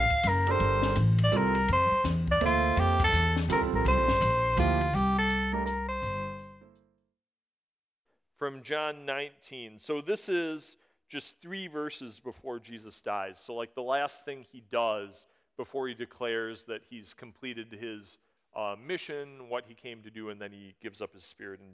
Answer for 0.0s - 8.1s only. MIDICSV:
0, 0, Header, 1, 6, 480
1, 0, Start_track
1, 0, Tempo, 361446
1, 791, Time_signature, 3, 2, 24, 8
1, 10690, End_track
2, 0, Start_track
2, 0, Title_t, "Soprano saxophone"
2, 0, Program_c, 0, 64
2, 0, Note_on_c, 0, 77, 104
2, 369, Note_on_c, 0, 70, 87
2, 389, Note_off_c, 0, 77, 0
2, 676, Note_on_c, 0, 72, 82
2, 696, Note_off_c, 0, 70, 0
2, 1302, Note_off_c, 0, 72, 0
2, 1642, Note_on_c, 0, 74, 83
2, 1813, Note_on_c, 0, 70, 81
2, 1833, Note_off_c, 0, 74, 0
2, 2263, Note_off_c, 0, 70, 0
2, 2293, Note_on_c, 0, 72, 90
2, 2711, Note_off_c, 0, 72, 0
2, 3071, Note_on_c, 0, 74, 88
2, 3209, Note_off_c, 0, 74, 0
2, 3259, Note_on_c, 0, 65, 77
2, 3718, Note_on_c, 0, 67, 87
2, 3738, Note_off_c, 0, 65, 0
2, 3998, Note_off_c, 0, 67, 0
2, 4038, Note_on_c, 0, 69, 86
2, 4455, Note_off_c, 0, 69, 0
2, 4678, Note_on_c, 0, 70, 77
2, 4804, Note_off_c, 0, 70, 0
2, 4989, Note_on_c, 0, 70, 69
2, 5128, Note_off_c, 0, 70, 0
2, 5151, Note_on_c, 0, 72, 88
2, 6038, Note_off_c, 0, 72, 0
2, 6097, Note_on_c, 0, 65, 75
2, 6578, Note_on_c, 0, 67, 82
2, 6598, Note_off_c, 0, 65, 0
2, 6868, Note_off_c, 0, 67, 0
2, 6884, Note_on_c, 0, 69, 89
2, 7342, Note_on_c, 0, 70, 89
2, 7362, Note_off_c, 0, 69, 0
2, 7503, Note_off_c, 0, 70, 0
2, 7511, Note_on_c, 0, 70, 83
2, 7793, Note_off_c, 0, 70, 0
2, 7816, Note_on_c, 0, 72, 87
2, 8900, Note_off_c, 0, 72, 0
2, 10690, End_track
3, 0, Start_track
3, 0, Title_t, "Grand piano"
3, 0, Program_c, 1, 0
3, 625, Note_on_c, 1, 62, 57
3, 626, Note_on_c, 1, 69, 65
3, 635, Note_on_c, 1, 67, 58
3, 637, Note_on_c, 1, 70, 72
3, 1242, Note_off_c, 1, 62, 0
3, 1242, Note_off_c, 1, 69, 0
3, 1246, Note_off_c, 1, 67, 0
3, 1248, Note_off_c, 1, 70, 0
3, 1748, Note_on_c, 1, 60, 54
3, 1754, Note_on_c, 1, 55, 57
3, 1754, Note_on_c, 1, 69, 65
3, 1755, Note_on_c, 1, 65, 53
3, 2023, Note_off_c, 1, 60, 0
3, 2026, Note_off_c, 1, 55, 0
3, 2026, Note_off_c, 1, 65, 0
3, 2026, Note_off_c, 1, 69, 0
3, 3198, Note_on_c, 1, 76, 63
3, 3199, Note_on_c, 1, 58, 65
3, 3207, Note_on_c, 1, 69, 63
3, 3208, Note_on_c, 1, 72, 72
3, 3917, Note_off_c, 1, 76, 0
3, 3918, Note_off_c, 1, 58, 0
3, 3922, Note_off_c, 1, 69, 0
3, 3922, Note_off_c, 1, 72, 0
3, 4642, Note_on_c, 1, 55, 60
3, 4643, Note_on_c, 1, 60, 57
3, 4651, Note_on_c, 1, 65, 59
3, 4654, Note_on_c, 1, 69, 71
3, 5359, Note_off_c, 1, 55, 0
3, 5360, Note_off_c, 1, 60, 0
3, 5364, Note_off_c, 1, 65, 0
3, 5365, Note_off_c, 1, 69, 0
3, 6081, Note_on_c, 1, 58, 56
3, 6082, Note_on_c, 1, 53, 63
3, 6083, Note_on_c, 1, 64, 55
3, 6086, Note_on_c, 1, 67, 73
3, 6349, Note_off_c, 1, 58, 0
3, 6350, Note_off_c, 1, 53, 0
3, 6350, Note_off_c, 1, 64, 0
3, 6352, Note_off_c, 1, 67, 0
3, 7337, Note_on_c, 1, 57, 61
3, 7350, Note_on_c, 1, 62, 53
3, 7351, Note_on_c, 1, 67, 60
3, 7353, Note_on_c, 1, 70, 69
3, 7495, Note_off_c, 1, 57, 0
3, 7501, Note_off_c, 1, 62, 0
3, 7502, Note_off_c, 1, 67, 0
3, 7503, Note_off_c, 1, 70, 0
3, 8774, Note_on_c, 1, 64, 62
3, 8781, Note_on_c, 1, 58, 64
3, 8782, Note_on_c, 1, 69, 61
3, 8785, Note_on_c, 1, 72, 76
3, 9397, Note_off_c, 1, 64, 0
3, 9400, Note_off_c, 1, 58, 0
3, 9401, Note_off_c, 1, 69, 0
3, 9402, Note_off_c, 1, 72, 0
3, 10690, End_track
4, 0, Start_track
4, 0, Title_t, "Upright bass"
4, 0, Program_c, 2, 32
4, 314, Note_on_c, 2, 30, 77
4, 778, Note_off_c, 2, 30, 0
4, 789, Note_on_c, 2, 31, 77
4, 1256, Note_off_c, 2, 31, 0
4, 1276, Note_on_c, 2, 33, 87
4, 1740, Note_off_c, 2, 33, 0
4, 1747, Note_on_c, 2, 36, 78
4, 2215, Note_off_c, 2, 36, 0
4, 2234, Note_on_c, 2, 41, 82
4, 2515, Note_off_c, 2, 41, 0
4, 2707, Note_on_c, 2, 40, 81
4, 3175, Note_off_c, 2, 40, 0
4, 3192, Note_on_c, 2, 38, 82
4, 3657, Note_off_c, 2, 38, 0
4, 3669, Note_on_c, 2, 41, 86
4, 4136, Note_off_c, 2, 41, 0
4, 4150, Note_on_c, 2, 40, 84
4, 4616, Note_off_c, 2, 40, 0
4, 4625, Note_on_c, 2, 38, 80
4, 4795, Note_off_c, 2, 38, 0
4, 4795, Note_on_c, 2, 36, 51
4, 4941, Note_off_c, 2, 36, 0
4, 4949, Note_on_c, 2, 34, 60
4, 5099, Note_off_c, 2, 34, 0
4, 5108, Note_on_c, 2, 36, 86
4, 5266, Note_off_c, 2, 36, 0
4, 5266, Note_on_c, 2, 34, 52
4, 5421, Note_off_c, 2, 34, 0
4, 5429, Note_on_c, 2, 31, 58
4, 5579, Note_off_c, 2, 31, 0
4, 5587, Note_on_c, 2, 34, 86
4, 6054, Note_off_c, 2, 34, 0
4, 6066, Note_on_c, 2, 38, 84
4, 6534, Note_off_c, 2, 38, 0
4, 6550, Note_on_c, 2, 36, 82
4, 7938, Note_off_c, 2, 36, 0
4, 7993, Note_on_c, 2, 31, 83
4, 9381, Note_off_c, 2, 31, 0
4, 10690, End_track
5, 0, Start_track
5, 0, Title_t, "Muted upright bass strokes"
5, 2535, Note_on_c, 9, 29, 38
5, 2668, Note_off_c, 9, 29, 0
5, 10690, End_track
6, 0, Start_track
6, 0, Title_t, "Drums"
6, 136, Note_on_c, 9, 51, 41
6, 138, Note_on_c, 9, 36, 52
6, 269, Note_off_c, 9, 51, 0
6, 271, Note_off_c, 9, 36, 0
6, 311, Note_on_c, 9, 44, 55
6, 311, Note_on_c, 9, 51, 67
6, 444, Note_off_c, 9, 44, 0
6, 444, Note_off_c, 9, 51, 0
6, 622, Note_on_c, 9, 51, 43
6, 755, Note_off_c, 9, 51, 0
6, 798, Note_on_c, 9, 51, 49
6, 931, Note_off_c, 9, 51, 0
6, 1096, Note_on_c, 9, 38, 56
6, 1229, Note_off_c, 9, 38, 0
6, 1270, Note_on_c, 9, 44, 49
6, 1270, Note_on_c, 9, 51, 64
6, 1402, Note_off_c, 9, 44, 0
6, 1402, Note_off_c, 9, 51, 0
6, 1573, Note_on_c, 9, 51, 60
6, 1706, Note_off_c, 9, 51, 0
6, 1752, Note_on_c, 9, 44, 53
6, 1885, Note_off_c, 9, 44, 0
6, 2057, Note_on_c, 9, 51, 44
6, 2190, Note_off_c, 9, 51, 0
6, 2236, Note_on_c, 9, 51, 56
6, 2368, Note_off_c, 9, 51, 0
6, 2716, Note_on_c, 9, 38, 34
6, 2719, Note_on_c, 9, 44, 60
6, 2719, Note_on_c, 9, 51, 60
6, 2849, Note_off_c, 9, 38, 0
6, 2852, Note_off_c, 9, 44, 0
6, 2852, Note_off_c, 9, 51, 0
6, 3021, Note_on_c, 9, 36, 50
6, 3154, Note_off_c, 9, 36, 0
6, 3201, Note_on_c, 9, 51, 55
6, 3334, Note_off_c, 9, 51, 0
6, 3681, Note_on_c, 9, 51, 54
6, 3814, Note_off_c, 9, 51, 0
6, 3979, Note_on_c, 9, 36, 84
6, 3979, Note_on_c, 9, 51, 72
6, 4112, Note_off_c, 9, 36, 0
6, 4112, Note_off_c, 9, 51, 0
6, 4166, Note_on_c, 9, 44, 58
6, 4299, Note_off_c, 9, 44, 0
6, 4468, Note_on_c, 9, 38, 42
6, 4600, Note_off_c, 9, 38, 0
6, 4644, Note_on_c, 9, 44, 59
6, 4644, Note_on_c, 9, 51, 64
6, 4777, Note_off_c, 9, 44, 0
6, 4777, Note_off_c, 9, 51, 0
6, 5126, Note_on_c, 9, 51, 58
6, 5259, Note_off_c, 9, 51, 0
6, 5420, Note_on_c, 9, 38, 49
6, 5553, Note_off_c, 9, 38, 0
6, 5597, Note_on_c, 9, 44, 58
6, 5597, Note_on_c, 9, 51, 68
6, 5730, Note_off_c, 9, 44, 0
6, 5730, Note_off_c, 9, 51, 0
6, 6074, Note_on_c, 9, 44, 57
6, 6074, Note_on_c, 9, 51, 66
6, 6206, Note_off_c, 9, 44, 0
6, 6206, Note_off_c, 9, 51, 0
6, 6387, Note_on_c, 9, 51, 39
6, 6520, Note_off_c, 9, 51, 0
6, 6564, Note_on_c, 9, 46, 40
6, 6697, Note_off_c, 9, 46, 0
6, 7043, Note_on_c, 9, 42, 48
6, 7175, Note_off_c, 9, 42, 0
6, 7532, Note_on_c, 9, 42, 51
6, 7665, Note_off_c, 9, 42, 0
6, 8011, Note_on_c, 9, 46, 40
6, 8144, Note_off_c, 9, 46, 0
6, 8488, Note_on_c, 9, 46, 39
6, 8621, Note_off_c, 9, 46, 0
6, 8970, Note_on_c, 9, 42, 49
6, 9103, Note_off_c, 9, 42, 0
6, 9269, Note_on_c, 9, 46, 32
6, 9402, Note_off_c, 9, 46, 0
6, 10690, End_track
0, 0, End_of_file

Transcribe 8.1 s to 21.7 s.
From John 19. So this is just three verses before Jesus dies. So, like the last thing he does before he declares that he's completed his uh, mission, what he came to do, and then he gives up his spirit and